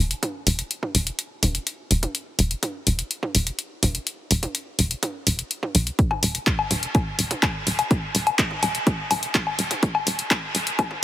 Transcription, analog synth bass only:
0.00 E1
0.47 E1
0.95 E1
1.43 E1
1.91 E1
2.39 E1
2.87 E1
3.35 E1
3.83 E1
4.31 E1
4.79 E1
5.27 E1
5.75 B1
6.23 E1
6.71 E1
7.19 E1
7.67 E1
8.15 E1
8.63 E1
9.11 E1
9.59 E1
10.07 E1
10.55 E1

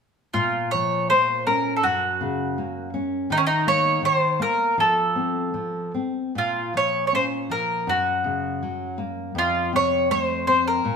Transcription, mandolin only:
0.34 F4
0.71 C#5
1.10 C5
1.47 A#4
1.76 A4
1.83 F#4
3.32 D#4
3.38 C#4
3.47 D#4
3.68 C#5
4.05 C5
4.42 A#4
4.80 A4
6.38 F4
6.77 C#5
7.07 C#5
7.15 C5
7.51 A#4
7.89 F#4
9.38 F4
9.76 C#5
10.11 C5
10.47 C5
10.67 A#4

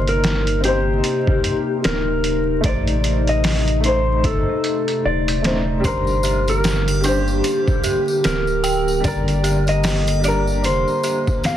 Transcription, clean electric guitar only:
0.09 A#4
0.65 G4
1.85 A#4
2.65 D5
3.29 D#5
3.86 C5
4.26 A4
5.05 D5
5.85 C5
6.50 A#4
7.05 G4
8.25 A#4
9.05 D5
9.69 D#5
10.25 D5
10.65 C5
11.46 F5

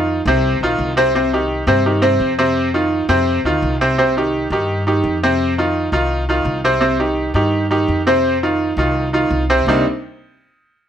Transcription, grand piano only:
Already playing: D#3 D#4 F4
0.27 C3 C4 C5
0.63 D#3 D#4 F4
0.97 C3 C4 C5
1.15 C3 C4 C5
1.33 D#3 D#4 G4
1.67 C3 C4 C5
1.86 D#3 D#4 G4
2.02 C3 C4 C5
2.39 C3 C4 C5
2.74 D#3 D#4 F4
3.09 C3 C4 C5
3.45 D#3 D#4 F4
3.81 C3 C4 C5
3.98 C3 C4 C5
4.17 D#3 D#4 G4
4.52 D#3 D#4 G4
4.87 D#3 D#4 G4
5.23 C3 C4 C5
5.58 D#3 D#4 F4
5.93 D#3 D#4 F4
6.29 D#3 D#4 F4
6.64 C3 C4 C5
6.80 C3 C4 C5
6.99 D#3 D#4 G4
7.35 D#3 D#4 G4
7.70 D#3 D#4 G4
8.07 C3 C4 C5
8.43 D#3 D#4 F4
8.78 D#3 D#4 F4
9.13 D#3 D#4 F4
9.50 C3 C4 C5
9.68 C3 G3 A#3 C4 D4 D#4

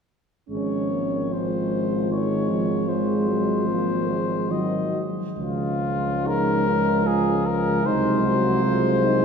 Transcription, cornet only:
0.49 C#5
1.33 C5
2.12 C#5
2.89 C5
4.51 D#5
5.39 F4
6.27 A#4
7.07 G#4
7.46 A#4
7.86 C5

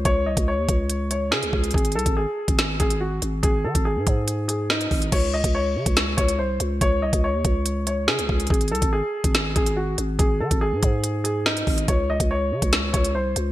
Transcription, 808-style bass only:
0.05 C#2
0.26 C2
0.37 C#2
0.58 D#2
0.69 C#2
1.32 C#3
1.43 C#2
1.53 C#2
1.74 G#1
1.95 C2
2.06 G#1
2.48 G#1
2.80 G#1
3.22 G#1
3.43 G#1
3.64 D#3
3.75 G#1
3.96 G#2
4.07 G#2
4.91 G#1
5.12 C#2
5.44 C#2
5.76 C#3
5.86 C#2
6.18 C#2
6.39 C2
6.60 C#2
6.81 C#2
7.02 C2
7.13 C#2
7.34 D#2
7.45 C#2
8.08 C#3
8.19 C#2
8.29 C#2
8.50 G#1
8.71 C2
8.82 G#1
9.24 G#1
9.56 G#1
9.98 G#1
10.19 G#1
10.40 D#3
10.51 G#1
10.72 G#2
10.83 G#2
11.67 G#1
11.88 C#2
12.20 C#2
12.52 C#3
12.62 C#2
12.94 C#2
13.15 C2
13.36 C#2

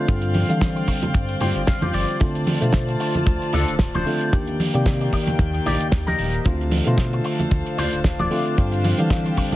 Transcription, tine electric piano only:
0.08 D3 G3 C4
0.48 D3 G3 C4 F5
2.20 D3 A3 C4 F4
2.60 D3 A3 F4 C5
4.06 D3 A3 C4 F4
4.32 D#3 A#3 D4 G4
4.73 D#3 A#3 G4 D5
6.45 D3 A3 C4 F4
6.86 D3 A3 F4 C5
8.31 D3 A3 C4 F4
8.57 D3 G3 C4 F4
8.98 D3 G3 C4 F5

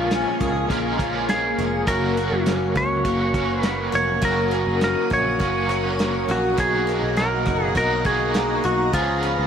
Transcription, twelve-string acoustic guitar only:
Already playing: F3 A#3 G#4
0.12 C#4
0.41 G#4
0.70 A#3
1.00 C#4
1.29 A#3
1.59 G#4
1.88 F#3 F#4
2.17 A#3
2.46 C#4
2.76 F#4
3.05 A#3
3.34 C#4
3.63 A#3
3.92 F#4
4.22 F#3 F#4
4.51 A#3
4.81 C#4
5.10 F#4
5.40 A#3
5.69 C#4
5.99 A#3
6.29 F#4
6.58 F#3 F#4
6.87 A#3
7.17 D#4
7.46 F#4
7.75 A#3
8.05 D#4
8.34 A#3
8.64 F#4
8.93 F3 G#4
9.23 B3

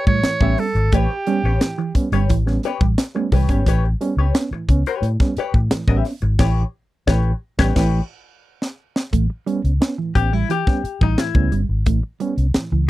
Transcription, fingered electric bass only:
0.07 A2
0.23 muted fingered electric bass stroke
0.40 A1
0.75 G#1
0.93 A1
1.44 A1
1.95 muted fingered electric bass stroke
2.12 G1
2.30 A1
2.81 A1
3.32 C2
3.49 G#1
3.67 A1
4.17 C#2
4.51 muted fingered electric bass stroke
4.69 C#2
5.02 A2
5.37 muted fingered electric bass stroke
5.54 A2
5.71 muted fingered electric bass stroke
5.87 A1
6.22 G#1
6.39 A1
7.08 A1
7.59 A1
7.76 A1
9.13 A1
9.64 C#2
10.15 A1
10.84 muted fingered electric bass stroke
11.01 A1
11.34 C#2
11.52 G1
11.69 G#1
11.87 A1
12.37 C2
12.55 muted fingered electric bass stroke
12.72 C#2

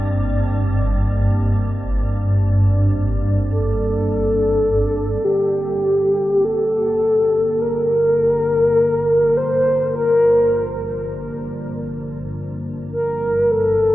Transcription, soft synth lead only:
3.50 A4
5.24 G4
6.45 A4
7.61 A#4
9.37 C5
9.95 A#4
12.93 A#4
13.51 A4

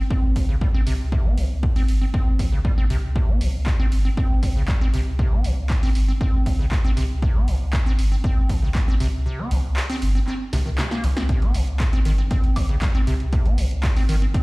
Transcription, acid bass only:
0.10 C4
0.36 D#3
0.49 C#3
0.61 G3
0.74 C4
0.87 C3
1.12 C3
1.25 C4
1.38 D#3
1.76 C4
2.01 C4
2.14 C4
2.39 D#3
2.52 C#3
2.65 G3
2.78 C4
2.90 C3
3.16 C3
3.29 C4
3.41 D#3
3.79 C4
4.05 C4
4.17 C4
4.43 D#3
4.56 C#3
4.68 G3
4.81 C4
4.94 C3
5.19 C3
5.32 C4
5.45 D#3
5.83 C4
6.08 C4
6.21 C4
6.46 D#3
6.59 C#3
6.72 G3
6.84 C4
6.97 C3
7.22 C3
7.35 C4
7.48 D#3
7.86 C4
8.12 C4
8.24 C4
8.49 D#3
8.62 C#3
8.75 G3
8.88 C4
9.00 C3
9.26 C3
9.39 C4
9.51 D#3
9.90 C4
10.15 C4
10.28 C4
10.53 C3
10.66 D#3
10.78 C3
10.91 A#3
11.04 C3
11.17 C4
11.29 C3
11.42 C4
11.55 D#3
11.93 C4
12.05 D#3
12.18 C4
12.31 C4
12.56 D#3
12.69 C#3
12.82 G3
12.95 C4
13.07 C3
13.33 C3
13.46 C4
13.58 D#3
13.96 C4
14.09 D#3
14.22 C4
14.34 C4

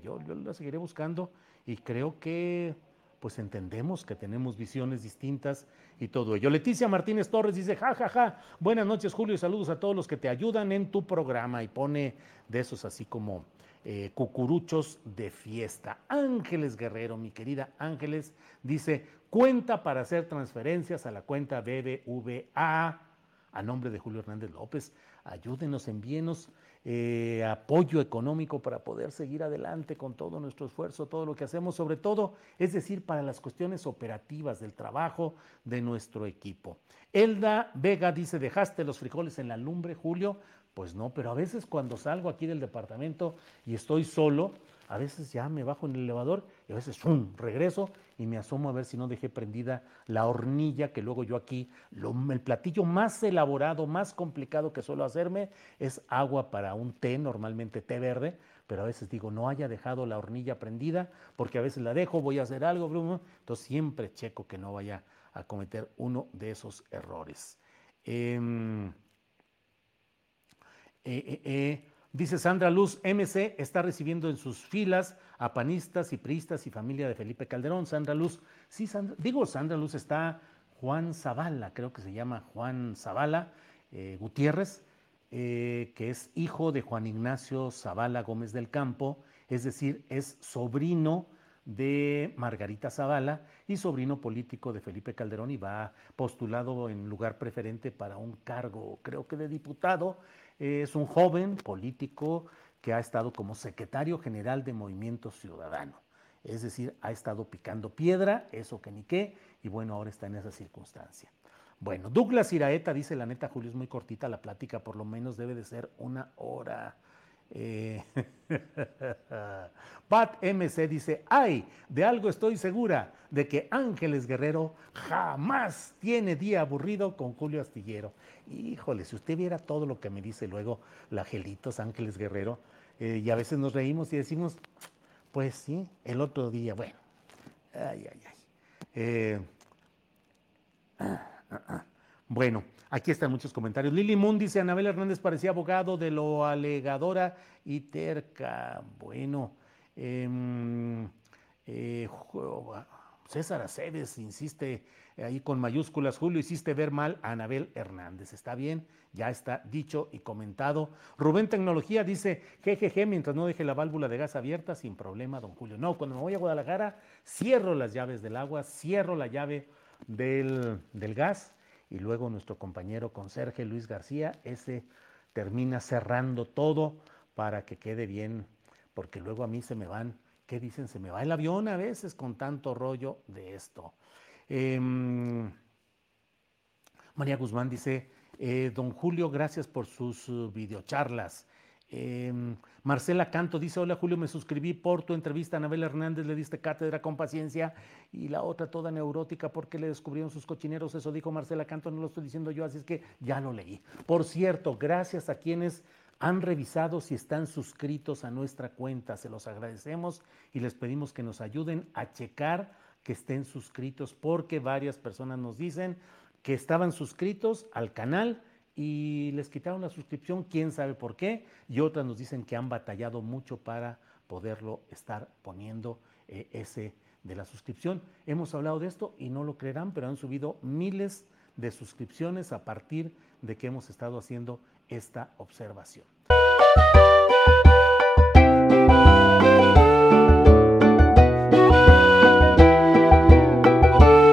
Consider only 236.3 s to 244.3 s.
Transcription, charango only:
Already playing: B4 D#5 F#5
236.59 B4 D#5 F#5
236.77 D#5 F#5
236.94 G4 B4 D5 G5 B5
237.29 B4 D5 G5 B5
237.47 B4 D5 B5
237.65 B4 D5 G5 B5
238.00 B4 D5 G5 B5
238.17 B4 D5 B5
238.35 E4 G4 C5 E5 G5
238.70 E4 C5 E5 G5
238.89 E4 C5 G5
239.06 E4 E5 G5
239.40 E4 C5 E5 G5
239.59 E4 C5 G5
239.75 A4 D5 F#5
240.10 A4 D5 F#5
240.28 D5 F#5
240.45 A4 D5 F#5
240.81 A4 D5 F#5
240.99 D5 F#5
241.16 B4 D#5 F#5
241.52 B4 D#5 F#5
241.70 D#5 F#5
241.87 B4 D#5 F#5
242.24 B4 D#5 F#5
242.41 D#5 F#5
242.58 E4 G4 B4 E5 G5
242.94 E4 B4 E5 G5
243.11 E4 B4 G5
243.30 E4 B4 E5 G5
243.64 E4 B4 E5 G5
243.83 E4 B4 G5
244.00 A4 D5 F#5

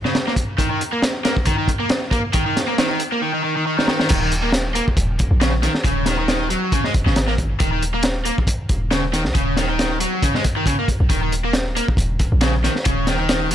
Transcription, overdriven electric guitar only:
0.06 C#3
0.27 A#3
0.59 D#3
0.71 D#3
0.93 A#3
1.25 A#3
1.47 D#3
1.58 D#3
1.80 A#3
2.13 A#3
2.34 D#3
2.46 D#3
2.68 A#3
2.78 D#3
2.90 D#3
3.12 A#3
3.22 D#3
3.34 D#3
3.44 D#3
3.56 D#3
3.66 D#3
3.78 D#3
3.89 D#3
4.01 D#3
4.10 D#3
4.22 D#3
4.44 A#3
4.75 A#3
5.41 C#3
5.63 D#3
5.85 C#3
6.07 D#3
6.19 D#3
6.51 F#3
6.73 C#3
6.85 G#3
7.06 C#3
7.28 A#3
7.60 D#3
7.72 D#3
7.95 A#3
8.26 A#3
8.92 C#3
9.13 D#3
9.35 C#3
9.57 D#3
9.69 D#3
10.01 F#3
10.23 C#3
10.35 G#3
10.56 D#3
10.67 C#3
10.79 A#3
11.11 D#3
11.23 D#3
11.45 A#3
11.76 A#3
12.42 C#3
12.64 D#3
12.86 C#3
13.08 D#3
13.20 D#3

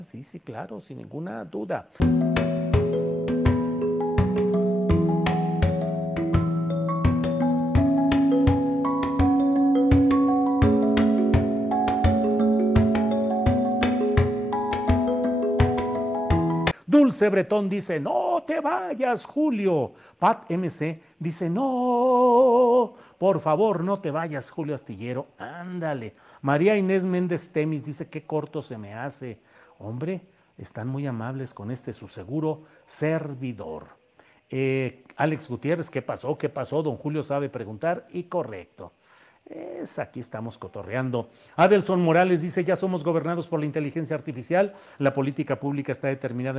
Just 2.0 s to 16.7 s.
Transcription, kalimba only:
Already playing: C#5
2.02 B3
2.21 E5
2.38 C#5
2.74 G#4
2.93 B4
3.29 B3
3.45 B3 B5
3.82 G#4
4.00 G#5
4.18 F#3
4.36 G#4
4.54 F#3 E5
4.90 E3 E4
5.09 G#5
5.26 F#5
5.62 C#5
5.81 E5
6.18 E4
6.33 E3 E6
6.70 C#5
6.89 C#6
7.05 B3
7.25 C#5
7.40 B3 G#5
7.77 C#4 E5
7.98 G#5
8.12 C#4
8.31 B4
8.49 G#5
8.85 B5 C#6
9.04 B5
9.20 C#4 F#5
9.40 C#5
9.56 C#4 F#5
9.75 B4
9.91 C#4
10.11 C#6
10.28 F#5
10.46 B5
10.63 A3 G#4 C#5
10.83 E5
10.99 A3
11.18 F#4
11.35 E5
11.71 F#5 G#5
11.90 F#5
12.05 A3 C#5
12.24 G#4
12.40 A3 C#5
12.60 F#4
12.75 A3 E5
12.95 G#5
13.11 C#5
13.31 F#5
13.46 B3 C#5
13.65 F#5
13.81 B3
14.01 G#4
14.53 G#5 B5
14.71 G#5
14.88 B3 E5
15.07 B4
15.24 B3 E5
15.42 G#4
15.59 B3 F#5
15.78 B5
15.95 E5
16.15 G#5
16.31 E3 E4 G#5
16.50 B5
16.67 E3

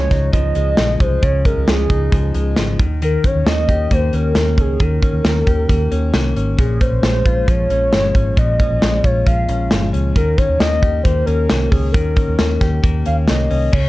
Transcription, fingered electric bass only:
0.11 C#2
0.33 C#2
0.56 C#2
0.78 A#1
1.00 C2
1.23 C#2
1.57 C#2
1.68 C#2
1.90 C#2
2.12 C#2
2.35 C#2
2.56 G#1
2.80 D#2
3.35 D#2
3.46 D#2
3.69 D#2
3.91 D#2
4.13 D#2
4.36 D#2
4.58 C#2
4.80 D#2
5.13 D#2
5.24 D#2
5.47 D#2
5.69 D#2
5.92 D#2
6.13 C2
6.36 G#1
6.58 A#1
6.91 A#1
7.03 A#1
7.26 A#1
7.48 A#1
7.70 A#1
7.92 G1
8.15 G#1
8.37 A#1
8.71 A#1
8.82 A#1
9.04 A#1
9.27 A#1
9.49 A#1
9.71 G1
9.93 C#2
10.16 D#2
10.49 D#2
10.60 D#2
10.83 D#2
11.05 D#2
11.27 D#2
11.51 C2
11.72 C#2
11.95 D#2
12.28 D#2
12.39 D#2
12.61 D#2
12.84 D#2
13.07 D#2
13.30 C2
13.52 C2
13.73 C#2

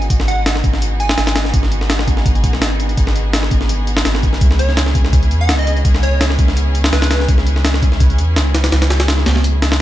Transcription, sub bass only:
0.10 G#1
0.64 G#1
1.18 G#1
1.54 G#1
2.44 B1
2.61 G#1
2.98 G#1
3.51 G#1
4.05 G#1
4.41 C#2
5.31 E2
5.49 C#2
5.85 C#2
6.39 C#2
6.92 C#2
7.29 C#2
8.18 E2
8.36 C#2
8.72 C#2
9.26 C#2

